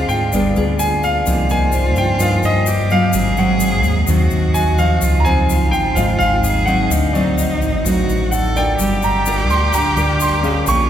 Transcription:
0.00 0.30 D3 medium
0.00 0.31 C4 soft
0.00 0.31 F4 medium
0.00 0.34 F4 medium
0.00 0.34 F4 soft
0.00 0.31 G#4 medium
0.00 0.35 C5 medium
0.09 0.31 G#2 medium
0.09 0.52 G5 medium
0.09 shaker soft
0.32 0.57 G1 medium
0.32 1.25 G3 soft
0.32 0.53 B3 soft
0.32 0.82 D4 medium
0.32 0.53 F4 soft
0.32 0.53 G#4 medium
0.32 1.46 D5 soft
0.32 shaker medium
0.50 1.60 F5 soft
0.56 1.22 D2 medium
0.56 1.23 B3 medium
0.56 1.23 F4 medium
0.56 1.23 G#4 medium
0.56 shaker soft
0.67 1.75 G5 soft
0.79 1.26 F4 medium
0.79 1.04 G#5 medium
0.79 shaker medium
1.03 1.52 F5 medium
1.03 shaker soft
1.26 1.97 C2 medium
1.26 2.18 C3 medium
1.26 1.46 F3 medium
1.26 1.46 A#3 soft
1.26 1.46 D#4 medium
1.26 2.69 F4 loud
1.26 shaker medium
1.49 2.17 F3 medium
1.49 2.17 A#3 medium
1.49 2.17 D#4 medium
1.49 1.99 G#5 medium
1.49 shaker soft
1.72 2.88 C5 medium
1.72 shaker medium
1.96 2.19 G2 medium
1.96 2.19 G5 medium
1.96 shaker soft
2.19 3.11 G2 medium
2.19 2.42 G2 medium
2.19 2.87 F3 medium
2.19 2.87 A#3 soft
2.19 2.87 D#4 medium
2.19 2.45 F5 medium
2.19 shaker medium
2.43 3.10 G2 medium
2.43 2.93 D#5 loud
2.43 shaker soft
2.66 3.15 G4 medium
2.66 shaker medium
2.90 3.34 F#3 medium
2.90 3.34 C4 medium
2.90 3.35 F4 medium
2.90 3.40 F5 loud
2.90 shaker soft
3.13 3.84 G#1 medium
3.13 4.06 G#2 medium
3.13 4.08 G#4 loud
3.13 shaker medium
3.37 4.05 F#3 medium
3.37 4.05 C4 medium
3.37 4.04 F#5 medium
3.37 shaker soft
3.60 shaker medium
3.83 4.06 D#2 medium
3.83 shaker soft
4.06 4.30 D#2 loud
4.06 5.00 D#3 medium
4.06 4.75 F#3 medium
4.06 4.75 C4 medium
4.06 5.05 F#4 loud
4.06 shaker medium
4.30 4.98 D#2 medium
4.30 shaker soft
4.54 5.22 D#5 soft
4.54 4.77 G#5 medium
4.54 shaker medium
4.78 5.22 F3 medium
4.78 5.22 C4 medium
4.78 5.22 D#4 medium
4.78 5.16 F5 medium
4.78 shaker soft
5.01 5.73 C#2 medium
5.01 5.94 C#3 medium
5.01 5.48 F4 loud
5.01 shaker medium
5.20 5.26 A#5 medium
5.25 5.93 F3 medium
5.25 5.93 C4 medium
5.25 5.93 D#4 medium
5.25 6.41 C5 soft
5.25 5.74 G#5 loud
5.25 shaker soft
5.49 6.45 F4 medium
5.49 shaker medium
5.71 5.95 G#1 medium
5.71 5.96 G5 medium
5.71 shaker soft
5.95 6.18 G#1 loud
5.95 6.88 G#2 medium
5.95 6.63 F3 medium
5.95 6.63 C4 medium
5.95 6.63 D#4 medium
5.95 6.17 F5 medium
5.95 shaker medium
6.19 6.86 G#1 medium
6.19 6.68 F5 loud
6.19 shaker soft
6.44 6.92 G#4 medium
6.44 shaker medium
6.66 7.10 F#3 medium
6.66 7.11 C4 medium
6.66 7.11 D#4 medium
6.66 7.15 F#5 medium
6.66 shaker soft
6.90 7.61 D2 medium
6.90 7.83 D3 medium
6.90 7.86 D#4 loud
6.90 shaker medium
7.13 7.81 F#3 medium
7.13 7.81 C4 medium
7.13 7.82 D#4 medium
7.13 7.80 D5 medium
7.13 shaker soft
7.38 shaker medium
7.61 7.83 A1 medium
7.61 shaker soft
7.85 8.06 A1 loud
7.85 8.77 A2 medium
7.85 8.32 F#3 medium
7.85 8.32 C4 medium
7.85 8.32 D#4 medium
7.85 8.34 F#4 loud
7.85 shaker medium
8.08 8.75 A1 medium
8.08 shaker soft
8.31 8.78 A4 medium
8.31 8.55 F#5 medium
8.31 shaker medium
8.56 8.99 D4 medium
8.56 8.99 F4 medium
8.56 8.99 A#4 medium
8.56 8.99 D5 medium
8.56 9.04 G5 medium
8.56 shaker soft
8.78 9.50 G1 medium
8.78 9.70 G3 medium
8.78 10.64 D4 medium
8.78 10.69 G4 loud
8.78 10.90 A#4 medium
8.78 10.64 F5 medium
8.78 10.64 G5 medium
8.78 shaker medium
9.02 9.51 A#5 medium
9.02 shaker soft
9.26 9.73 D4 soft
9.26 9.73 F4 medium
9.26 9.73 A#4 medium
9.26 shaker medium
9.50 9.71 D2 medium
9.50 9.74 C6 medium
9.50 shaker soft
9.73 9.95 D2 medium
9.73 10.65 D3 medium
9.73 10.87 G5 medium
9.73 10.22 A#5 medium
9.73 shaker medium
9.96 10.63 D2 medium
9.96 10.39 D4 medium
9.96 10.39 F4 medium
9.96 10.40 A#4 medium
9.96 shaker soft
10.20 10.69 C6 medium
10.20 shaker medium
10.43 10.90 C#4 medium
10.43 10.90 G#4 medium
10.43 10.87 F5 medium
10.43 shaker soft
10.66 10.90 A#1 medium
10.66 10.90 A#3 medium
10.66 10.90 C#4 medium
10.66 10.90 F4 loud
10.66 10.90 C#5 medium
10.66 10.90 G#5 medium
10.66 10.90 C#6 loud
10.66 shaker medium

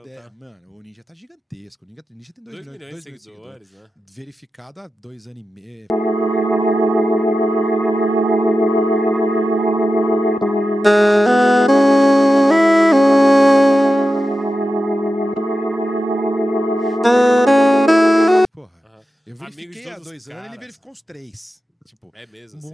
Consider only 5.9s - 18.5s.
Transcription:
5.90 10.37 A3 medium
5.90 10.37 E4 medium
5.90 10.38 F#4 medium
5.90 10.37 G#4 medium
10.41 15.33 G#3 medium
10.41 15.33 E4 medium
10.41 15.34 F#4 medium
10.41 15.34 G#4 medium
10.85 11.28 G#3 medium
11.27 11.65 B3 medium
11.68 12.52 C#4 medium
12.51 12.94 E4 medium
12.93 14.52 C#4 loud
15.36 18.45 A3 medium
15.36 18.45 E4 medium
15.36 18.45 F#4 medium
15.36 18.45 G#4 medium
17.05 17.44 B3 medium
17.47 17.85 C#4 medium
17.88 18.30 E4 medium
18.28 18.45 F#4 medium

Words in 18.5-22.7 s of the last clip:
Porra. Eu verifiquei há dois anos, ele verificou uns três. Tipo, É mesmo, assim.